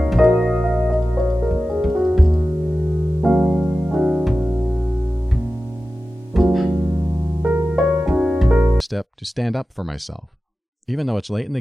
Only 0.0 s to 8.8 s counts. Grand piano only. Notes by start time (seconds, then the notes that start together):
Already playing: D#3 A#3 C#4 D#4 F4 F#4 A#4 C#5 F5
0.19 F#4 A#4 D#5
0.64 F5
0.90 D#5
1.17 C#5
1.42 A#4
1.69 G#4
1.95 F#4
3.23 F#3 A#3 C#4 F5
3.91 C#4 D#4 F#4
6.33 F#3 A#3 C#4
6.38 F4
7.45 A#4
7.78 C#5
8.06 C#4 D#4 F#4
8.51 A#4